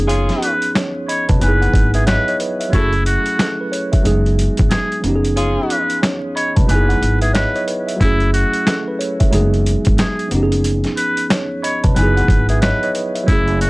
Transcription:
Already playing: upright bass F#1, tine electric piano F#2 F3 B3 C#4 D#4 G#4
0.07 saxophone section C#4 F4 G#4, closed hi-hat
0.29 snare, closed hi-hat
0.42 muted trumpet B4, closed hi-hat
0.62 closed hi-hat
0.75 tine electric piano C#5, snare, closed hi-hat
1.08 muted trumpet C#5, tine electric piano D#5 B5, closed hi-hat
1.29 upright bass F1, tine electric piano B4 A5, kick, closed hi-hat
1.39 upright bass F#1, tine electric piano F#3 B3, muted trumpet B4, closed hi-hat
1.44 tine electric piano D#4 E4 G#5
1.48 tine electric piano G#4
1.61 tine electric piano F#5, closed hi-hat
1.74 upright bass G#1, kick, closed hi-hat
1.94 muted trumpet G#4, tine electric piano B4 E5, closed hi-hat
2.06 muted trumpet B4, tine electric piano C#5 D#5, snare, closed hi-hat
2.28 tine electric piano C#5 D#5, closed hi-hat
2.40 tine electric piano B4, closed hi-hat
2.60 tine electric piano E5, closed hi-hat
2.69 tine electric piano F#3 A3, muted trumpet E4
2.73 upright bass F#1, tine electric piano C#4 E4, saxophone section E4 F#4 A4, kick, closed hi-hat
2.78 tine electric piano G#4
2.93 closed hi-hat
3.06 muted trumpet F#4, closed hi-hat
3.26 closed hi-hat
3.39 tine electric piano A4, snare, closed hi-hat
3.61 tine electric piano B4
3.72 tine electric piano C#5, closed hi-hat
3.92 tine electric piano E5, kick, closed hi-hat
4.02 upright bass F#1, tine electric piano F#3 G#3 A3 D#4, closed hi-hat
4.07 tine electric piano G#4
4.11 tine electric piano B3
4.26 closed hi-hat
4.39 closed hi-hat
4.57 upright bass G#1, kick, closed hi-hat
4.70 muted trumpet G#4, snare, closed hi-hat
4.92 closed hi-hat
5.00 upright bass F#1, tine electric piano F#2 F3 B3, closed hi-hat
5.05 tine electric piano C#4 D#4 G4
5.15 tine electric piano G#4
5.25 closed hi-hat
5.36 saxophone section C#4 F4 G#4, closed hi-hat
5.70 muted trumpet B4, closed hi-hat
5.90 closed hi-hat
6.02 tine electric piano C#5, snare, closed hi-hat
6.36 muted trumpet C#5, tine electric piano D#5 B5, closed hi-hat
6.56 upright bass F1, tine electric piano B4 A5, kick, closed hi-hat
6.66 upright bass F#1, tine electric piano F#3 B3, muted trumpet B4, closed hi-hat
6.71 tine electric piano D#4 E4 G#5
6.75 tine electric piano G#4
6.89 tine electric piano F#5, closed hi-hat
7.02 upright bass G#1, closed hi-hat
7.22 muted trumpet G#4, tine electric piano B4 E5, closed hi-hat
7.34 muted trumpet B4, tine electric piano C#5 D#5, snare, closed hi-hat
7.56 tine electric piano C#5 D#5, closed hi-hat
7.68 tine electric piano B4, closed hi-hat
7.87 tine electric piano E5, closed hi-hat
7.96 tine electric piano F#3 A3
8.01 upright bass F#1, tine electric piano C#4 E4, muted trumpet E4, kick, closed hi-hat
8.05 tine electric piano G#4
8.20 closed hi-hat
8.34 muted trumpet F#4, closed hi-hat
8.54 closed hi-hat
8.67 tine electric piano A4, snare, closed hi-hat
8.88 tine electric piano B4
8.99 tine electric piano C#5, closed hi-hat
9.20 tine electric piano E5, kick, closed hi-hat
9.30 upright bass F#1, tine electric piano F#3 G#3 A3 D#4, closed hi-hat
9.34 tine electric piano G#4
9.39 tine electric piano B3
9.54 closed hi-hat
9.66 closed hi-hat
9.85 upright bass G#1, kick, closed hi-hat
9.98 muted trumpet G#4, snare, closed hi-hat
10.19 closed hi-hat
10.28 upright bass F#1, tine electric piano F#2 F3 B3, closed hi-hat
10.33 tine electric piano C#4 D#4 G4
10.43 tine electric piano G#4
10.52 closed hi-hat
10.64 closed hi-hat
10.84 snare, closed hi-hat
10.97 muted trumpet B4, closed hi-hat
11.17 closed hi-hat
11.30 tine electric piano C#5, snare, closed hi-hat
11.63 muted trumpet C#5, tine electric piano D#5 B5, closed hi-hat
11.84 upright bass F1, tine electric piano B4 A5, kick, closed hi-hat
11.94 upright bass F#1, tine electric piano F#3 B3, muted trumpet B4, closed hi-hat
11.99 tine electric piano D#4 E4 G#5
12.03 tine electric piano G#4
12.17 tine electric piano F#5, closed hi-hat
12.28 upright bass G#1, kick, closed hi-hat
12.49 muted trumpet G#4, tine electric piano B4 E5, closed hi-hat
12.61 muted trumpet B4, tine electric piano C#5 D#5, snare, closed hi-hat
12.83 tine electric piano C#5 D#5, closed hi-hat
12.95 tine electric piano B4, closed hi-hat
13.15 tine electric piano E5, closed hi-hat
13.23 tine electric piano F#3 A3
13.28 upright bass F#1, tine electric piano C#4 E4, muted trumpet E4, kick, closed hi-hat
13.32 tine electric piano G#4
13.48 closed hi-hat
13.61 muted trumpet F#4, closed hi-hat

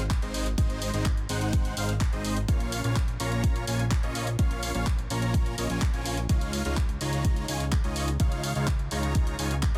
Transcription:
Already playing: analog synth bass G#1
0.10 kick, clap, closed hi-hat
0.22 analog synth bass G#1, supersaw synth G#3 C4 D#4 C5 D#5, closed hi-hat
0.34 open hi-hat
0.46 closed hi-hat
0.58 supersaw synth G#3 C4 D#4 C5 D#5, kick, closed hi-hat
0.70 closed hi-hat
0.82 open hi-hat
0.94 analog synth bass G#1, supersaw synth G#3 C4 D#4 C5 D#5, closed hi-hat
1.05 kick, clap, closed hi-hat
1.17 closed hi-hat
1.29 analog synth bass G#1, supersaw synth G#3 C4 D#4 C5 F#5, open hi-hat
1.41 closed hi-hat
1.53 kick, closed hi-hat
1.65 closed hi-hat
1.77 analog synth bass G#1, supersaw synth G#3 C4 D#4 C5 F5, open hi-hat
1.89 closed hi-hat
2.01 kick, clap, closed hi-hat
2.13 analog synth bass G#1, supersaw synth G#3 C4 D#4 C5 D#5, closed hi-hat
2.25 open hi-hat
2.37 closed hi-hat
2.48 analog synth bass A#1, supersaw synth A#3 C#4 F4 C#5 F5, kick, closed hi-hat
2.60 closed hi-hat
2.72 open hi-hat
2.84 analog synth bass A#1, supersaw synth A#3 C#4 F4 C#5 F5, closed hi-hat
2.96 kick, clap, closed hi-hat
3.08 closed hi-hat
3.20 analog synth bass A#1, supersaw synth A#3 C#4 F4 C#5 A#5, open hi-hat
3.32 closed hi-hat
3.44 kick, closed hi-hat
3.56 closed hi-hat
3.67 analog synth bass A#1, supersaw synth A#3 C#4 F4 C#5 G#5, open hi-hat
3.79 closed hi-hat
3.91 kick, clap, closed hi-hat
4.03 analog synth bass A#1, supersaw synth A#3 C#4 F4 C#5 D#5, closed hi-hat
4.15 open hi-hat
4.27 closed hi-hat
4.39 supersaw synth A#3 C#4 F4 C#5 F5, kick, closed hi-hat
4.51 closed hi-hat
4.63 open hi-hat
4.75 analog synth bass A#1, supersaw synth A#3 C#4 F4 C#5 F5, closed hi-hat
4.87 kick, clap, closed hi-hat
4.99 closed hi-hat
5.10 analog synth bass A#1, supersaw synth A#3 C#4 F4 C#5 A#5, open hi-hat
5.22 closed hi-hat
5.34 kick, closed hi-hat
5.46 closed hi-hat
5.58 analog synth bass A#1, supersaw synth A#3 C#4 F4 C#5 D#5, open hi-hat
5.70 analog synth bass A#1, supersaw synth A#3 C#4 F4 C#5 G#5, closed hi-hat
5.82 kick, clap, closed hi-hat
5.94 analog synth bass A#1, supersaw synth A#3 C#4 F4 C#5 G#5, closed hi-hat
6.06 open hi-hat
6.17 closed hi-hat
6.29 analog synth bass C#2, supersaw synth G#3 D#4 F4 C#5 F5, kick, closed hi-hat
6.41 closed hi-hat
6.53 open hi-hat
6.65 analog synth bass C#2, supersaw synth G#3 D#4 F4 C#5 F5, closed hi-hat
6.77 kick, clap, closed hi-hat
6.89 closed hi-hat
7.01 analog synth bass C#2, supersaw synth G#3 D#4 F4 C#5 A#5, open hi-hat
7.13 closed hi-hat
7.25 kick, closed hi-hat
7.37 closed hi-hat
7.48 analog synth bass C#2, supersaw synth G#3 D#4 F4 C#5 G#5, open hi-hat
7.60 closed hi-hat
7.72 kick, clap, closed hi-hat
7.84 analog synth bass C#2, supersaw synth G#3 D#4 F4 C#5 D#5, closed hi-hat
7.96 open hi-hat
8.08 closed hi-hat
8.20 analog synth bass C#2, supersaw synth G#3 D#4 F4 C#5 F5, kick, closed hi-hat
8.32 closed hi-hat
8.44 open hi-hat
8.55 analog synth bass C#2, supersaw synth G#3 D#4 F4 C#5 F5, closed hi-hat
8.67 kick, clap, closed hi-hat
8.79 closed hi-hat
8.91 analog synth bass C#2, supersaw synth G#3 D#4 F4 C#5 A#5, open hi-hat
9.03 closed hi-hat
9.15 kick, closed hi-hat
9.27 closed hi-hat
9.39 analog synth bass C#2, supersaw synth G#3 D#4 F4 C#5 G#5, open hi-hat
9.51 closed hi-hat
9.63 kick, clap, closed hi-hat
9.75 analog synth bass C#2, supersaw synth G#3 D#4 F4 C#5 D#5, closed hi-hat

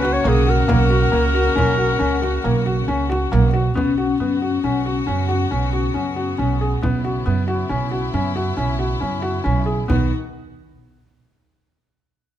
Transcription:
Already playing: upright bass C#2, string section C#3 A#3 F#4, vibraphone C#4
0.00 felt piano F#4, clarinet B4
0.05 frame drum
0.13 clarinet C#5
0.24 upright bass B1, felt piano A#3
0.28 clarinet G#4
0.47 felt piano F#4, clarinet A#4
0.68 upright bass B1, felt piano A#3, frame drum
0.90 felt piano F#4
1.12 upright bass C#2, felt piano A#3
1.35 felt piano F#4, frame drum
1.55 upright bass B1, felt piano C#4, frame drum
1.78 felt piano F#4
1.99 upright bass C#2, felt piano C#4
2.22 felt piano F#4, frame drum
2.44 upright bass B1, felt piano A#3
2.66 felt piano F#4
2.88 upright bass C#2, felt piano C#4
3.09 felt piano F#4, frame drum
3.32 upright bass B1, felt piano A#3
3.54 felt piano F#4
3.75 upright bass B1, string section C#3 B3 F#4, felt piano B3, vibraphone C#4, frame drum
3.98 felt piano F#4, frame drum
4.20 upright bass F#2, felt piano B3
4.42 felt piano F#4
4.64 upright bass B1, felt piano C#4, frame drum
4.86 felt piano F#4
5.07 upright bass F#2, felt piano C#4, frame drum
5.29 felt piano F#4, frame drum
5.51 upright bass B1, felt piano C#4
5.73 felt piano F#4, frame drum
5.94 upright bass F#2, felt piano C#4
6.16 felt piano F#4
6.38 upright bass B1, felt piano C#4
6.61 felt piano G#4
6.83 upright bass B1, felt piano B3, string section E4, frame drum
7.05 felt piano F#4, frame drum
7.26 upright bass F#2, felt piano B3
7.48 felt piano F#4
7.69 upright bass B1, felt piano C#4, frame drum
7.91 felt piano F#4
8.14 upright bass F#2, felt piano C#4
8.36 felt piano F#4, frame drum
8.57 upright bass B1, felt piano C#4
8.79 felt piano F#4, frame drum
9.01 upright bass F#2, felt piano C#4
9.22 felt piano F#4
9.44 upright bass B1, felt piano C#4
9.66 felt piano G#4
9.88 upright bass B1, string section D#3 B3 F#4, felt piano B3, vibraphone D#4, frame drum

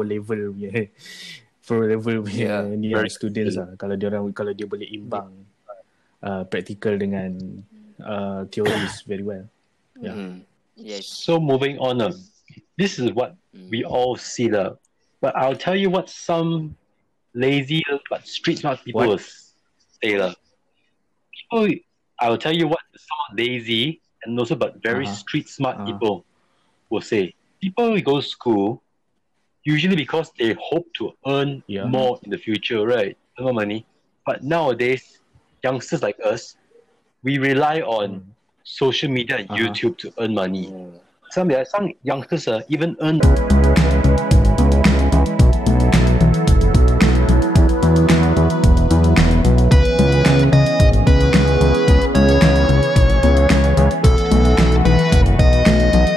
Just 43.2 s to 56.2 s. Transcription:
Already playing: analog synth pad G#3 C#4 E4 B4
43.23 analog synth bass C#2, synth arpeggio sound B3, kick, closed hi-hat
43.37 closed hi-hat
43.50 analog synth bass C#2, synth arpeggio sound G#3, closed hi-hat
43.64 closed hi-hat
43.77 analog synth bass C#2, synth arpeggio sound E3, snare, closed hi-hat
43.91 closed hi-hat
44.04 analog synth bass C#2, synth arpeggio sound C#3, closed hi-hat
44.18 closed hi-hat
44.31 analog synth bass G#1, synth arpeggio sound B2, kick, closed hi-hat
44.45 closed hi-hat
44.58 analog synth bass C#2, synth arpeggio sound B3, closed hi-hat
44.72 closed hi-hat
44.85 analog synth bass C#2, synth arpeggio sound G#3, snare, closed hi-hat
44.99 closed hi-hat
45.12 analog synth bass C#2, synth arpeggio sound E3, closed hi-hat
45.26 closed hi-hat
45.39 analog synth bass B1, analog synth pad F#3 B3 A4, synth arpeggio sound B3, kick, closed hi-hat
45.53 closed hi-hat
45.66 analog synth bass B1, synth arpeggio sound A3, closed hi-hat
45.80 closed hi-hat
45.93 analog synth bass B1, synth arpeggio sound F#3, snare, closed hi-hat
46.07 closed hi-hat
46.20 analog synth bass B1, synth arpeggio sound E3, closed hi-hat
46.34 closed hi-hat
46.47 analog synth bass F#1, synth arpeggio sound B2, kick, closed hi-hat
46.61 closed hi-hat
46.74 analog synth bass B1, synth arpeggio sound B3, kick, closed hi-hat
46.88 closed hi-hat
47.01 analog synth bass B1, synth arpeggio sound A3, snare, closed hi-hat
47.15 closed hi-hat
47.28 analog synth bass B1, synth arpeggio sound F#3, closed hi-hat
47.42 closed hi-hat
47.55 analog synth bass E2, synth arpeggio sound E4, analog synth pad B4, kick, closed hi-hat
47.69 closed hi-hat
47.82 analog synth bass E2, synth arpeggio sound B3, closed hi-hat
47.96 closed hi-hat
48.10 analog synth bass E2, synth arpeggio sound F#3, snare, closed hi-hat
48.23 closed hi-hat
48.37 analog synth bass E2, synth arpeggio sound E3, closed hi-hat
48.50 closed hi-hat
48.64 analog synth bass E1, synth arpeggio sound B2, kick, closed hi-hat
48.77 closed hi-hat
48.91 analog synth bass E2, synth arpeggio sound E4, closed hi-hat
49.04 closed hi-hat
49.18 analog synth bass E1, synth arpeggio sound B3, snare, closed hi-hat
49.31 closed hi-hat
49.45 analog synth bass B1, synth arpeggio sound F#3, closed hi-hat
49.58 closed hi-hat
49.71 analog synth bass C#2, analog synth pad E3 B3 C#4 G#4, synth arpeggio sound B3, lead electric guitar B4, kick, closed hi-hat
49.85 closed hi-hat
49.99 analog synth bass C#2, synth arpeggio sound G#3, closed hi-hat
50.12 closed hi-hat
50.26 analog synth bass C#2, synth arpeggio sound E3, snare, closed hi-hat
50.39 closed hi-hat
50.53 analog synth bass C#2, synth arpeggio sound C#3, lead electric guitar D#5, closed hi-hat
50.66 closed hi-hat
50.80 analog synth bass G#1, synth arpeggio sound B2, kick, closed hi-hat
50.93 closed hi-hat
51.07 analog synth bass C#2, synth arpeggio sound B3, lead electric guitar B4, kick, closed hi-hat
51.21 closed hi-hat
51.34 analog synth bass C#2, synth arpeggio sound G#3, snare, closed hi-hat
51.48 closed hi-hat
51.61 analog synth bass C#2, synth arpeggio sound E3, closed hi-hat
51.75 closed hi-hat
51.88 analog synth bass C#2, synth arpeggio sound B3, kick, closed hi-hat
52.02 closed hi-hat
52.15 analog synth bass C#2, synth arpeggio sound G#3, lead electric guitar C#5, closed hi-hat
52.29 closed hi-hat
52.42 analog synth bass C#2, synth arpeggio sound E3, snare, closed hi-hat
52.56 closed hi-hat
52.69 analog synth bass C#2, synth arpeggio sound C#3, closed hi-hat
52.83 closed hi-hat
52.96 analog synth bass G#1, synth arpeggio sound B2, kick, closed hi-hat
53.10 closed hi-hat
53.23 analog synth bass C#2, synth arpeggio sound B3, closed hi-hat
53.37 closed hi-hat
53.50 analog synth bass C#2, synth arpeggio sound G#3, snare, closed hi-hat
53.64 closed hi-hat
53.77 analog synth bass C#2, synth arpeggio sound E3, closed hi-hat
53.91 closed hi-hat
54.04 analog synth bass B1, analog synth pad A3 B3 F#4, synth arpeggio sound B3, lead electric guitar A4, kick, closed hi-hat
54.18 closed hi-hat
54.31 analog synth bass B1, synth arpeggio sound A3, closed hi-hat
54.45 closed hi-hat
54.58 analog synth bass B1, synth arpeggio sound F#3, snare, closed hi-hat
54.72 closed hi-hat
54.85 analog synth bass B1, synth arpeggio sound E3, lead electric guitar B4, closed hi-hat
54.99 closed hi-hat
55.12 analog synth bass F#1, synth arpeggio sound B2, kick, closed hi-hat
55.26 closed hi-hat
55.39 analog synth bass B1, synth arpeggio sound B3, lead electric guitar D#5, kick, closed hi-hat
55.53 closed hi-hat
55.66 analog synth bass B1, synth arpeggio sound A3, snare, closed hi-hat
55.80 closed hi-hat
55.93 analog synth bass B1, synth arpeggio sound F#3, closed hi-hat
56.07 closed hi-hat

